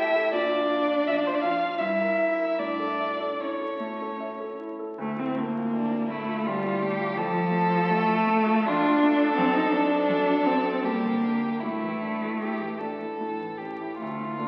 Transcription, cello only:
Already playing: E4
0.33 D4
1.43 F4
1.80 E4
2.60 D4
3.41 C#4
5.00 A3
5.19 C4
5.38 A#3
6.11 A3
6.46 G3
7.18 F3
7.90 A3
8.65 D4
9.37 C4
9.54 D#4
9.72 D4
10.46 C4
10.84 A#3
11.61 A3
13.97 A3
14.36 A#3

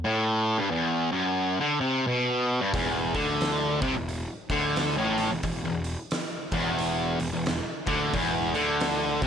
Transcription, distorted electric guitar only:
0.04 A2
0.58 G2
0.71 E2
1.12 F#2
1.60 D3
1.80 C3
2.07 B2
2.61 G2
2.74 E2
3.14 D3
3.82 C3
3.96 E2
4.51 D3
4.97 A2
5.31 E2
5.44 E2
5.65 E2
6.53 E2
7.20 E2
7.33 E2
7.87 D3
8.13 E2
8.54 D3
9.23 C3

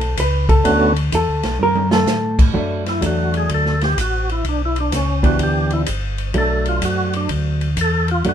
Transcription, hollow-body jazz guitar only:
Already playing: A4
0.20 B4
0.49 A4
1.15 A4
1.63 A#4
1.93 A4
2.54 F#3 A3 D4
3.01 F#3 A3 D4
5.23 E3 B3 D4 G4
6.34 F#3 A3 D4
8.25 F#3 A3 D4

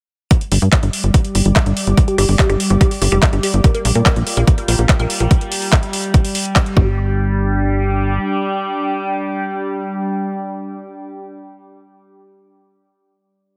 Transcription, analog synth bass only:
0.52 G1
0.62 G2
0.83 G1
1.04 G1
1.35 G1
1.45 G1
1.66 G1
1.87 G1
2.18 G1
2.29 G1
2.50 G1
2.70 G1
3.02 G1
3.12 F1
3.33 G1
3.54 G1
3.85 A#1
3.95 A#2
4.16 A#1
4.37 A#1
4.68 A#1
4.79 A#1
5.00 A#1
5.20 A#1
6.77 G1

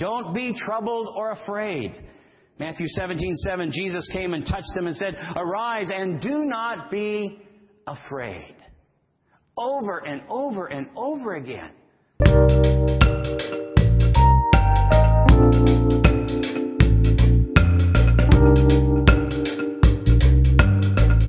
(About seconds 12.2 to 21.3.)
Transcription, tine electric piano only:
12.22 D#4 D5
12.26 G4 A#4
14.15 A#5
14.54 G5
14.90 D#5
15.26 C4 D4
15.30 F4 A4
18.29 D4 D#4 G4
18.35 A#4

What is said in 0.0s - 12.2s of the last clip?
Don't be troubled or afraid. Matthew 17:7. Jesus came and touched them and said, "Arise and do not be afraid." Over and over and over again.